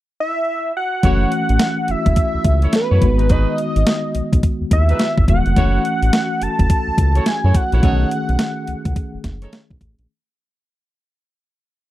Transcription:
0.20 0.72 E5 loud
0.77 1.92 F#5 loud
1.03 1.26 F#1 medium
1.03 2.98 E3 medium
1.03 2.98 A3 medium
1.03 2.98 C#4 medium
1.03 1.30 E4 medium
1.03 1.30 F#4 medium
1.03 2.99 F#4 medium
1.03 1.30 A4 medium
1.03 1.30 C#5 loud
1.03 kick loud
1.03 closed hi-hat medium
1.32 closed hi-hat medium
1.49 1.58 A1 medium
1.49 closed hi-hat medium
1.59 snare loud
1.59 closed hi-hat medium
1.88 1.96 F#1 soft
1.88 2.75 E5 loud
1.88 closed hi-hat medium
2.06 2.15 F#1 medium
2.06 kick medium
2.06 closed hi-hat medium
2.16 kick medium
2.16 closed hi-hat medium
2.34 2.39 C#2 soft
2.44 2.67 C#2 medium
2.44 kick medium
2.44 closed hi-hat medium
2.62 2.79 E4 medium
2.62 2.79 F#4 medium
2.62 2.79 A4 medium
2.62 2.79 C#5 medium
2.62 closed hi-hat soft
2.73 3.33 B4 medium
2.73 snare loud
2.73 closed hi-hat medium
2.90 3.00 F#2 medium
2.90 3.07 E4 medium
2.90 3.07 F#4 medium
2.90 3.07 A4 medium
2.90 3.07 C#5 medium
3.01 3.46 G#1 loud
3.01 5.24 D#3 medium
3.01 5.24 G#3 medium
3.01 5.25 B3 medium
3.01 5.25 F#4 medium
3.01 kick medium
3.01 closed hi-hat medium
3.18 3.28 D#4 medium
3.18 3.28 F#4 medium
3.18 3.28 G#4 medium
3.18 3.28 B4 medium
3.18 closed hi-hat soft
3.29 3.56 D#4 medium
3.29 3.56 F#4 medium
3.29 3.56 G#4 medium
3.29 3.56 B4 loud
3.29 4.44 D#5 loud
3.29 kick loud
3.29 closed hi-hat medium
3.58 closed hi-hat medium
3.76 3.84 G#1 medium
3.76 closed hi-hat medium
3.87 snare loud
3.87 closed hi-hat medium
4.15 4.22 B1 medium
4.15 closed hi-hat medium
4.33 4.41 B1 medium
4.33 kick medium
4.33 closed hi-hat medium
4.43 kick medium
4.43 closed hi-hat medium
4.61 4.65 D#2 soft
4.71 4.94 D#2 loud
4.71 5.25 E5 loud
4.71 kick medium
4.71 closed hi-hat medium
4.89 5.05 D#4 medium
4.89 5.05 F#4 medium
4.89 5.06 G#4 medium
4.89 5.06 B4 medium
4.89 closed hi-hat medium
4.99 snare loud
4.99 closed hi-hat medium
5.18 5.26 G#1 loud
5.18 kick medium
5.28 5.42 E1 medium
5.28 5.56 D#3 medium
5.28 5.57 G#3 soft
5.28 5.57 B3 soft
5.28 5.57 F#4 medium
5.28 6.44 F#5 loud
5.28 kick loud
5.28 closed hi-hat medium
5.46 5.54 F1 loud
5.46 closed hi-hat soft
5.56 5.79 F#1 loud
5.56 7.79 E3 medium
5.56 7.79 A3 medium
5.56 7.79 C#4 medium
5.56 5.83 E4 loud
5.56 5.83 F#4 medium
5.56 7.80 F#4 medium
5.56 5.83 A4 medium
5.56 5.83 C#5 loud
5.56 kick loud
5.56 closed hi-hat medium
5.85 closed hi-hat medium
6.02 6.11 A1 medium
6.02 closed hi-hat soft
6.13 snare loud
6.13 closed hi-hat medium
6.41 6.48 F#1 soft
6.41 7.29 A5 loud
6.41 closed hi-hat medium
6.59 6.68 F#1 medium
6.59 kick medium
6.59 closed hi-hat soft
6.70 kick loud
6.70 closed hi-hat medium
6.87 6.92 C#2 soft
6.98 7.20 C#2 medium
6.98 kick loud
6.98 closed hi-hat medium
7.15 7.32 E4 medium
7.15 7.32 F#4 medium
7.15 7.32 A4 medium
7.15 7.32 C#5 medium
7.15 closed hi-hat soft
7.26 7.58 G#5 loud
7.26 snare loud
7.26 closed hi-hat medium
7.43 7.53 F#2 medium
7.43 7.60 E4 medium
7.43 7.60 F#4 medium
7.43 7.60 A4 medium
7.43 7.60 C#5 medium
7.54 9.53 F#5 loud
7.54 kick medium
7.54 closed hi-hat medium
7.72 7.81 A#1 loud
7.72 7.88 E4 medium
7.72 7.88 F#4 medium
7.72 7.82 A4 medium
7.72 7.82 C#5 medium
7.72 closed hi-hat soft
7.83 8.05 B1 loud
7.83 7.91 C#3 medium
7.83 10.05 A3 medium
7.83 10.06 C#4 medium
7.83 8.09 D#4 loud
7.83 8.09 G#4 medium
7.83 10.06 G#4 medium
7.83 8.10 A4 medium
7.83 8.10 C#5 loud
7.83 kick loud
7.83 closed hi-hat medium
7.89 10.08 D#3 medium
8.11 closed hi-hat medium
8.29 8.37 B1 medium
8.29 closed hi-hat soft
8.39 snare loud
8.39 closed hi-hat medium
8.67 8.75 C#2 soft
8.67 closed hi-hat medium
8.85 8.94 C#2 medium
8.85 kick medium
8.85 closed hi-hat soft
8.96 kick medium
8.96 closed hi-hat medium
9.14 9.18 F#1 soft
9.24 9.47 F#1 medium
9.24 kick medium
9.24 snare medium
9.24 closed hi-hat medium
9.42 9.58 D#4 medium
9.42 9.58 G#4 medium
9.42 9.58 A4 medium
9.42 9.58 C#5 medium
9.42 closed hi-hat medium
9.53 snare loud
9.53 closed hi-hat medium
9.70 9.79 B1 medium
9.70 kick medium
9.81 9.95 A1 medium
9.81 kick medium
9.81 closed hi-hat medium
9.99 10.07 A#1 medium
9.99 closed hi-hat soft

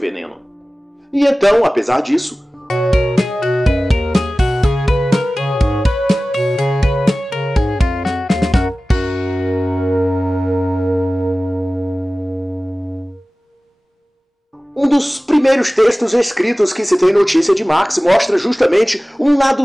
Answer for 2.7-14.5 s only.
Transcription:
2.70 2.89 B2 loud
2.70 2.93 F#4 loud
2.70 3.20 C#5 loud
2.93 3.24 B2 medium
2.93 3.17 A#4 medium
2.93 kick medium
2.93 ride medium
3.18 3.42 G#4 medium
3.18 3.91 D#5 medium
3.18 snare loud
3.18 ride medium
3.41 3.62 B2 loud
3.41 3.67 F#4 medium
3.41 ride medium
3.66 3.87 F#2 loud
3.66 3.91 B4 medium
3.66 kick medium
3.66 ride medium
3.90 4.32 D#2 medium
3.90 4.15 A#4 medium
3.90 kick loud
3.90 ride medium
4.14 4.39 G#4 medium
4.14 snare loud
4.14 ride medium
4.39 4.60 B2 loud
4.39 4.64 F#4 medium
4.39 kick medium
4.39 open hi-hat medium
4.39 ride medium
4.63 4.84 C#3 loud
4.63 4.88 G#4 loud
4.63 4.91 G#4 medium
4.63 kick loud
4.63 hi-hat pedal medium
4.63 ride medium
4.88 5.19 C#3 loud
4.88 5.12 B4 medium
4.88 5.39 B4 loud
4.88 kick medium
4.88 ride medium
5.12 5.36 A#4 medium
5.12 snare loud
5.12 ride medium
5.36 5.62 C#3 loud
5.36 5.83 G#4 medium
5.36 8.05 C#5 loud
5.36 ride medium
5.60 5.82 G#2 loud
5.60 kick loud
5.60 ride medium
5.85 6.31 B4 medium
5.85 kick loud
5.85 ride medium
6.09 snare loud
6.09 ride medium
6.34 6.55 B2 medium
6.34 6.59 C#5 medium
6.34 open hi-hat medium
6.34 ride soft
6.58 6.79 C#3 loud
6.58 6.83 G#4 loud
6.58 hi-hat pedal medium
6.58 ride medium
6.83 7.14 C#3 loud
6.83 7.08 B4 medium
6.83 kick medium
6.83 ride medium
7.07 7.32 C#5 medium
7.07 snare loud
7.07 ride medium
7.31 7.52 C#3 medium
7.31 7.56 A#4 medium
7.31 ride medium
7.56 7.82 G#2 medium
7.56 7.80 G#4 medium
7.56 kick medium
7.56 ride medium
7.80 8.22 F2 medium
7.80 8.05 F4 medium
7.80 kick loud
7.80 ride medium
8.05 8.29 F#4 medium
8.05 snare medium
8.29 8.50 D#2 medium
8.29 8.54 F4 medium
8.29 snare loud
8.42 snare medium
8.53 8.67 F#2 loud
8.53 8.67 F#4 medium
8.53 8.67 A#4 medium
8.53 kick loud
8.53 snare medium
8.90 13.19 F#2 loud
8.90 9.96 F#4 medium
8.90 13.19 A#4 loud
8.90 kick loud
8.90 crash medium

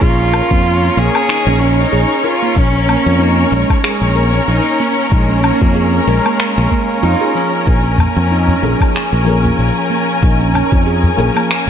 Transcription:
0.00 0.40 A#1 medium
0.00 11.69 C#4 medium
0.00 1.00 F4 loud
0.00 0.18 G#4 medium
0.00 11.69 A#4 medium
0.00 7.67 C#5 medium
0.00 kick loud
0.00 shaker soft
0.33 0.44 A#4 medium
0.33 low woodblock medium
0.33 shaker medium
0.51 0.88 F2 medium
0.51 0.64 A#3 medium
0.51 kick medium
0.51 shaker soft
0.66 shaker soft
0.97 1.08 A#1 medium
0.97 1.07 A#3 medium
0.97 1.63 G#4 loud
0.97 shaker medium
1.15 low woodblock medium
1.15 shaker soft
1.29 1.46 D#4 medium
1.29 finger snap medium
1.29 shaker soft
1.47 1.84 A#1 loud
1.47 1.60 C#4 medium
1.61 1.79 C#4 medium
1.61 1.78 C#4 medium
1.61 shaker medium
1.79 2.27 D#4 medium
1.79 shaker soft
1.92 2.04 A#1 medium
1.92 2.10 G#4 medium
1.92 shaker soft
2.24 2.58 F4 medium
2.24 2.35 A#4 medium
2.24 shaker medium
2.42 2.56 A#3 medium
2.42 shaker soft
2.56 2.95 A#1 medium
2.56 3.23 C#4 loud
2.56 kick loud
2.56 shaker soft
2.89 2.99 A#3 medium
2.89 low woodblock medium
2.89 shaker medium
3.06 3.43 F2 medium
3.06 shaker soft
3.20 3.53 A#3 medium
3.20 3.37 D#4 medium
3.20 shaker soft
3.38 3.51 C#4 medium
3.52 3.63 A#1 medium
3.52 3.83 G#3 medium
3.52 3.69 C#4 medium
3.52 shaker medium
3.70 kick medium
3.70 low woodblock medium
3.70 shaker soft
3.84 4.18 G#3 medium
3.84 4.01 G#4 medium
3.84 finger snap medium
3.84 shaker soft
4.01 4.39 A#1 medium
4.16 4.50 A#3 medium
4.16 4.26 A#4 medium
4.16 shaker medium
4.34 4.47 A#3 medium
4.34 shaker soft
4.48 4.59 A#1 medium
4.48 4.81 D#4 medium
4.48 shaker soft
4.80 4.90 A#3 medium
4.80 5.11 C#4 medium
4.80 shaker medium
4.98 shaker soft
5.12 5.50 A#1 medium
5.12 5.44 G#3 medium
5.12 5.29 D#4 medium
5.12 kick loud
5.12 shaker soft
5.29 5.42 C#4 medium
5.43 6.07 A#3 medium
5.43 5.61 C#4 medium
5.43 low woodblock medium
5.43 shaker medium
5.61 5.99 F2 medium
5.61 kick medium
5.61 shaker soft
5.76 5.93 G#4 medium
5.76 shaker soft
6.07 6.18 A#1 medium
6.07 7.04 G#3 medium
6.07 6.18 A#4 medium
6.07 shaker medium
6.26 6.39 A#3 medium
6.26 low woodblock medium
6.26 shaker soft
6.40 finger snap medium
6.40 shaker soft
6.58 6.66 A#1 loud
6.71 6.82 A#3 medium
6.71 kick medium
6.71 shaker medium
6.90 shaker soft
7.03 7.14 F2 medium
7.03 7.35 D#4 medium
7.03 7.20 F4 loud
7.03 shaker soft
7.21 7.35 G#4 medium
7.35 7.52 F3 medium
7.35 7.50 C#4 medium
7.35 shaker medium
7.54 shaker soft
7.67 8.06 A#1 medium
7.67 11.69 G#5 medium
7.67 kick loud
7.67 shaker soft
7.98 8.09 A#3 medium
7.98 udu medium
7.98 low woodblock medium
7.98 shaker medium
8.17 8.54 F2 medium
8.17 shaker soft
8.31 8.48 D#4 medium
8.31 shaker soft
8.48 8.62 C#4 medium
8.48 udu medium
8.62 8.74 A#1 medium
8.62 8.93 F3 medium
8.62 8.93 A#3 medium
8.62 8.93 C#4 medium
8.62 8.80 C#4 medium
8.62 8.94 G#4 medium
8.62 shaker medium
8.81 kick medium
8.81 low woodblock medium
8.81 shaker soft
8.95 9.12 G#4 medium
8.95 finger snap medium
8.95 shaker soft
9.13 9.50 A#1 medium
9.24 11.14 F3 medium
9.24 11.15 A#3 medium
9.24 11.15 C#4 medium
9.24 9.37 A#4 medium
9.24 shaker medium
9.29 11.16 G#4 medium
9.44 9.58 A#3 medium
9.44 udu medium
9.44 shaker soft
9.59 9.70 A#1 medium
9.59 shaker soft
9.90 10.01 A#3 medium
9.90 shaker medium
10.09 shaker soft
10.23 10.61 A#1 medium
10.23 10.40 D#4 medium
10.23 kick loud
10.23 shaker soft
10.40 10.53 C#4 medium
10.54 10.71 C#4 medium
10.54 udu medium
10.54 low woodblock medium
10.54 shaker medium
10.72 11.09 F2 medium
10.72 kick loud
10.72 shaker soft
10.87 11.03 G#4 medium
10.87 shaker soft
11.03 udu medium
11.17 11.29 A#1 medium
11.17 11.48 F3 medium
11.17 11.48 A#3 medium
11.17 11.49 C#4 medium
11.17 11.49 G#4 medium
11.17 11.29 A#4 medium
11.17 shaker medium
11.36 11.50 A#3 medium
11.36 low woodblock medium
11.36 shaker soft
11.51 finger snap medium
11.51 shaker soft

